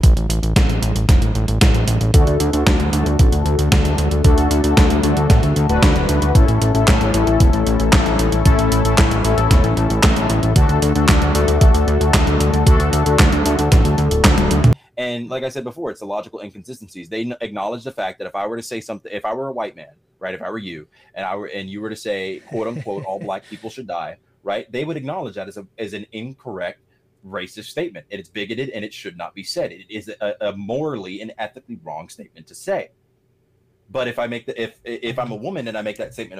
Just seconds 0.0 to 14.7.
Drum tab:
HH |xxxxxxxxxxxxxxxx|xxxxxxxxxxxxxxxx|xxxxxxxxxxxxxxxx|xxxxxxxxxxxxxxxx|
CP |----------------|----------------|----------------|----x-------x---|
SD |----o---o---o---|----o-------o---|----o---o---o---|----o-------o---|
T1 |----------------|----------------|----------------|----------------|
T2 |----------------|----------------|----------------|----------------|
BD |o---o---o---o---|o---o---o---o---|o---o---o---o---|o---o---o---o---|

HH |xxxxxxxxxxxxxxxx|xxxxxxxxxxxxxxxx|xxxxxxxxxxxxxxxx|
CP |----x-------x---|----x-------x---|----x-------x---|
SD |----o---o---o---|----o-------o---|----o---o---o---|
T1 |----------------|----------------|------------oo--|
T2 |----------------|----------------|---------------o|
BD |o---o---o---o---|o---o---o---o---|o---o---o---o---|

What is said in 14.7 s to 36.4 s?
And like I said before, it's the logical inconsistencies. They acknowledge the fact that if I were to say something, if I were a white man, right, if I were you, and I were and you were to say, quote unquote, all black people should die, right? They would acknowledge that as, a, as an incorrect racist statement. And it's bigoted and it should not be said. It is a, a morally and ethically wrong statement to say. But if I make the if if I'm a woman and I make that statement